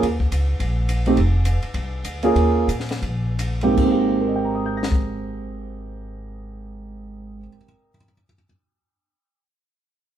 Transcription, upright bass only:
0.03 D#2
0.31 C#2
0.60 A#1
1.16 F1
1.63 muted upright bass stroke
1.74 C2
2.04 D2
2.35 D#2
2.68 A#2
3.02 A#1
3.77 G#1

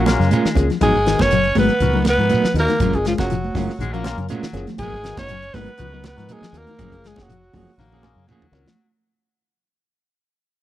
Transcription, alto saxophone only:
Already playing: F#4
0.83 G#4
1.22 C#5
1.59 B4
2.10 B4
2.59 A#4
2.95 G#4
3.07 F4
3.19 F#4
4.79 G#4
5.18 C#5
5.54 B4
6.07 B4
6.33 G#4
6.58 A#4
7.07 G#4
7.22 F#4

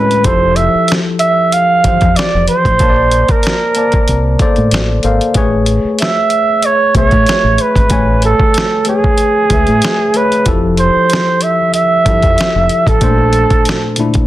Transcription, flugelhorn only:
Already playing: B4
0.25 C5
0.56 E5
1.20 E5
1.53 F5
2.17 D5
2.48 C5
3.31 A#4
6.01 E5
6.65 C#5
6.97 C#5
7.61 B4
8.25 A4
8.89 G#4
10.16 B4
10.79 C5
11.43 E5
11.75 E5
12.88 A4

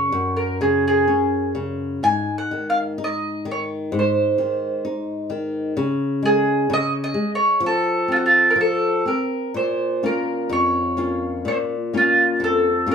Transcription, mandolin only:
Already playing: C#5
0.37 A#4
0.61 G#4
0.88 G#4
2.04 G#5
2.38 F#5
2.70 F5
3.04 D#5
3.51 C#5
3.99 C5
6.25 G#4
6.73 D#5
7.04 D#5
7.35 C#5
7.66 A4
8.12 F4
8.16 F#4
8.26 F4
8.50 A#4
8.61 A4
9.08 A#4
9.57 C5
10.06 A#4
10.53 C#5
11.48 C5
11.97 F4
12.44 A4

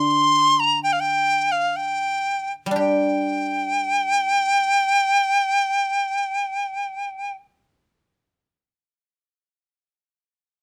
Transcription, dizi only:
Already playing: C6
0.60 A#5
0.83 G5
0.93 F5
1.00 G5
1.52 F5
1.76 G5
2.78 G5

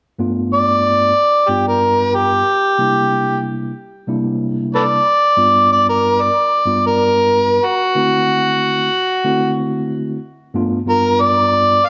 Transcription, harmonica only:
0.54 D5
1.50 G4
1.68 A#4
2.15 G4
4.75 A4 B4 D5
5.72 D5
5.89 A#4
6.22 D5
6.86 A#4
7.65 F#4
10.89 A#4
11.21 D5
11.86 F5

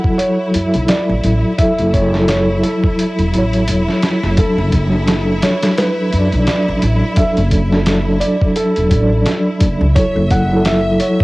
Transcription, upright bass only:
0.55 F#2
0.75 B1
1.09 A1
1.24 A1
1.79 F#1
3.19 E1
3.34 A1
3.68 E1
4.24 F#1
4.58 F#1
6.13 F#2
6.33 B1
6.68 A1
6.83 A1
7.38 F#1
8.78 E1
8.91 A1
9.61 F#1
9.81 C#2
10.16 F#1

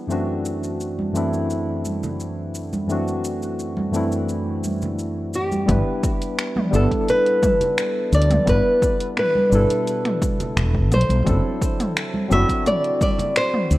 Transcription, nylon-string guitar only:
5.35 G4
6.75 A4
7.10 B4
8.15 D5
8.49 B4
9.19 B4
10.94 C5
12.33 E5
12.67 D5
13.02 D5
13.37 C5

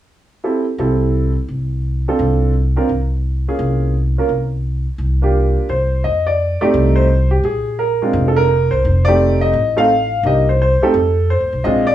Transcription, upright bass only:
0.78 C2
1.48 C2
2.19 C2
2.89 C2
3.59 C2
4.29 C2
4.98 C2
5.69 C2
6.05 F2
6.62 muted upright bass stroke
6.74 C2
7.43 A#1
8.13 F1
8.72 C2
8.85 F1
9.53 A1
10.23 C2
10.81 muted upright bass stroke
10.94 F2
11.40 D#2
11.53 B1
11.65 A#1

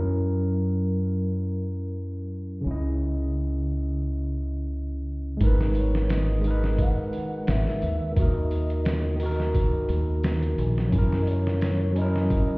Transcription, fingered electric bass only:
Already playing: F#2
2.66 C#2
5.41 G#1
7.49 G#1
7.83 D#2
8.17 D#2
9.55 C#2
9.89 D#2
10.58 A#1
10.93 F#2

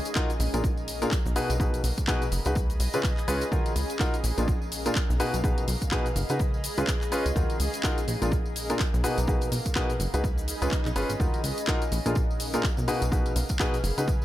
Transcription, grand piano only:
0.16 D#4 F4 F#4 A#4
0.54 A#2 D4 F4 G#4 A#4
1.02 A#2 D4 F4 G#4 A#4
1.36 B2 D#4 F#4 G#4 B4
1.60 B2 D#4 F#4 G#4 B4
2.08 B2 D#4 F#4 G#4 B4
2.46 D#4 F#4 G#4 B4
2.94 C#3 C#4 F4 G#4 B4
3.28 C#4 F4 G#4 B4
3.52 D#3 D#4 F4 F#4 A#4
4.00 D#4 F4 F#4 A#4
4.38 A#2 D4 F4 G#4 A#4
4.86 A#2 D4 F4 G#4 A#4
5.20 B2 D#4 F#4 G#4 B4
5.44 B2 D#4 F#4 G#4 B4
5.92 B2 D#4 F#4 G#4 B4
6.30 D#4 F#4 G#4 B4
6.78 C#3 C#4 F4 G#4 B4
7.12 C#4 F4 G#4 B4
7.36 D#3 D#4 F4 F#4 A#4
7.84 D#4 F4 F#4 A#4
8.22 A#2 D4 F4 G#4 A#4
8.70 A#2 D4 F4 G#4 A#4
9.04 B2 D#4 F#4 G#4 B4
9.28 B2 D#4 F#4 G#4 B4
9.76 B2 D#4 F#4 G#4 B4
10.14 D#4 F#4 G#4 B4
10.62 C#3 C#4 F4 G#4 B4
10.96 C#4 F4 G#4 B4
11.20 D#3 D#4 F4 F#4 A#4
11.68 D#4 F4 F#4 A#4
12.06 A#2 D4 F4 G#4 A#4
12.54 A#2 D4 F4 G#4 A#4
12.88 B2 D#4 F#4 G#4 B4
13.12 B2 D#4 F#4 G#4 B4
13.60 B2 D#4 F#4 G#4 B4
13.98 D#4 F#4 G#4 B4

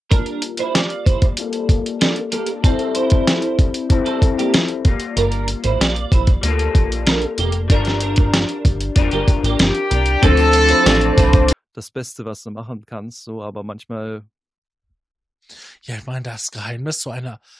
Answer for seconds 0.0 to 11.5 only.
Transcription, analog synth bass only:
5.17 G1
5.64 A1
5.80 A#1
6.12 A#1
6.43 D2
6.75 A#1
7.38 F1
7.70 G1
8.65 G1
8.96 F1
9.12 G1
9.43 A1
9.59 G1
9.91 C2
10.23 D2
10.86 A1
11.17 C2

